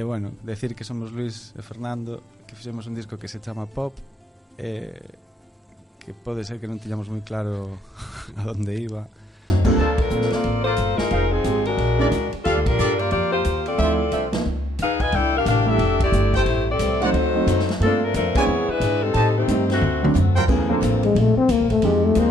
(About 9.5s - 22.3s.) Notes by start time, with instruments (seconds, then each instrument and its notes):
Already playing: upright bass F#2, steel-string acoustic guitar D3 F#3 C4 D#4
9.65 grand piano G2 A#3 C4 D4 F4 A4, kick, crash
9.77 upright bass D2, saxophone section F3 A#3 D4 A4, trumpet section F4 A#4 C5 A5
9.98 saxophone section F3 D4 A4 A#4, kick, ride
10.10 upright bass A#1, grand piano A#3 C4 F4 A4, hi-hat pedal
10.21 snare
10.30 saxophone section A#3 F4 A4 D5, muted upright bass stroke, snare, ride
10.44 upright bass A1, ride
10.64 saxophone section A#3 F4 A4 C5, trumpet section F4 A#4 C5 D5
10.76 upright bass G1, hi-hat pedal, ride
10.96 saxophone section G#3 D#4 F4 A#4, muted upright bass stroke, snare
11.10 upright bass F1, trumpet section D#4 G#4 C5 F5, ride
11.31 saxophone section F3 C4 D#4 G#4
11.44 upright bass G#1, grand piano G#3 C4 D#4 G4, hi-hat pedal, ride
11.65 saxophone section G#3 D4 F#4 A#4, ride
11.77 upright bass A#1, ride
11.98 grand piano G#3 C#4 D4 E4, trumpet section D4 G#4 A#4 D5
12.12 upright bass C#2, hi-hat pedal, ride
12.32 muted upright bass stroke, ride
12.44 upright bass D#2, saxophone section G3 D4 F4 A4, trumpet section D4 G4 A4 F5, ride
12.57 upright bass D2
12.66 upright bass A#1, saxophone section G3 D4 F4 A#4, kick, ride
12.78 upright bass G2, trumpet section D4 G4 A4 D5, hi-hat pedal
12.99 saxophone section A#3 F4 G4 D5, ride
13.11 upright bass F2, saxophone section A#3 F4 G4 D5, ride
13.32 saxophone section A#3 F4 G4 C5
13.44 upright bass D#2, hi-hat pedal, ride
13.66 saxophone section C4 F4 A4 D5, ride
13.78 upright bass D2, grand piano F3 A3 C4 E4, trumpet section D4 F4 C5 E5, ride
14.12 upright bass C2, trumpet section D4 F4 C5 E5, hi-hat pedal, ride
14.32 grand piano F3 A#3 B3 D#4, snare, ride
14.46 upright bass C#2
14.79 upright bass D#2, saxophone section D#4 G#4 B4 F5, hi-hat pedal, ride
15.00 saxophone section F4 B4 D#5 G#5, kick, ride
15.12 upright bass C2, steel-string acoustic guitar C3 A3 D4 E4, saxophone section E4 A4 D5 G5, ride
15.36 saxophone section D4 G4 A#4 F5
15.45 upright bass A1, steel-string acoustic guitar C3 A3 D4 E4, saxophone section D4 G4 A#4 F5, hi-hat pedal, ride
15.66 grand piano G3 A3 D4 E4, saxophone section D4 G4 A4 E5
15.78 upright bass F1, steel-string acoustic guitar C3 A3 D4, ride
15.83 steel-string acoustic guitar E4
16.00 saxophone section A3 E4 G4 D5, kick, ride
16.12 upright bass G1, steel-string acoustic guitar C3 A3 D4 E4, grand piano G3 A3 D4 G4, hi-hat pedal
16.34 saxophone section A3 E4 G4 C5, trumpet section E4 A4 C5 G5, kick, ride
16.46 upright bass A1, steel-string acoustic guitar A2 G3 C4, ride
16.50 steel-string acoustic guitar E4
16.70 saxophone section C4 G4 A4 D5
16.79 upright bass C2, steel-string acoustic guitar A2 G3 C4 E4, hi-hat pedal, ride
17.01 grand piano F#3 A3 C4 D#4, saxophone section A3 D#4 F#4 C5, trumpet section D#4 C5 D5 F#5, ride
17.13 upright bass D2, steel-string acoustic guitar D3 F#3 C4 D#4, ride
17.35 grand piano F#3 A3 C4 D#4
17.46 upright bass F#2, steel-string acoustic guitar D3 F#3 C4 D#4, hi-hat pedal, ride
17.59 snare
17.69 snare, ride
17.80 upright bass G2, steel-string acoustic guitar G2 F3 A#3, saxophone section F3 A#3 D4 A4, grand piano A3 A#3 C4 F4, ride
17.84 steel-string acoustic guitar C4
18.04 saxophone section F3 A3 D4 A#4
18.14 upright bass F2, steel-string acoustic guitar G2 F3 A#3 C4, saxophone section F3 A3 D4 A#4, hi-hat pedal, ride
18.35 grand piano G#3 B3 C4 D4, saxophone section B3 E4 G#4 C#5, trumpet section E4 C5 D5 G#5, muted upright bass stroke, kick, ride
18.47 upright bass E2, steel-string acoustic guitar E3 C4 D4
18.51 steel-string acoustic guitar G#4
18.68 saxophone section G#3 D4 E4 B4, muted upright bass stroke
18.80 upright bass G#2, steel-string acoustic guitar E3 C4 D4, hi-hat pedal, ride
18.84 steel-string acoustic guitar G#4
19.03 saxophone section G3 C4 D#4 A4
19.14 upright bass A2, steel-string acoustic guitar A2 G3 C4, trumpet section G4 C5 D#5 A5, ride
19.19 steel-string acoustic guitar D#4
19.37 saxophone section D#3 A3 C4 G4
19.48 upright bass G2, steel-string acoustic guitar A2 G3 C4 D#4, grand piano G3 A3 C4 D#4, hi-hat pedal, ride
19.70 saxophone section D3 A3 C4 F#4, snare, ride
19.81 upright bass D2, steel-string acoustic guitar D3 A3 C4 F#4, high tom
20.03 grand piano F#3 A3 C4 D4, high tom
20.14 upright bass F#2, steel-string acoustic guitar D3 A3 C4 F#4, floor tom, hi-hat pedal
20.35 trumpet section G3 F4 A#4 C5 G5, floor tom
20.47 upright bass D2, steel-string acoustic guitar G2 F3 A#3 C4, grand piano E3 A3 B3 C#4 G#4, kick, crash
20.69 grand piano F3 A#3 C4 D4 A4, trombone section A#3 F4 A4 C5
20.81 upright bass A1, steel-string acoustic guitar G2 F3 A#3 C4, hi-hat pedal, ride
21.03 trombone G#3, ride
21.15 upright bass A#1, steel-string acoustic guitar G2 F3 A#3 C4, ride
21.19 trombone A3
21.36 trombone C4, muted upright bass stroke
21.48 upright bass D2, steel-string acoustic guitar G2 F3 A#3 C4, trombone A#3, hi-hat pedal, ride
21.60 upright bass A#1
21.70 upright bass G1, trombone A3, ride
21.82 steel-string acoustic guitar F2 D#3 G#3 C4, upright bass F2, grand piano F3 G#3 C4 D#4 G4, trombone G#3, ride
22.05 trombone A3
22.15 upright bass D#2, steel-string acoustic guitar F2 D#3 G#3 C4, trombone section G#3 D#4 F4 C5, hi-hat pedal, ride
22.19 trombone A#3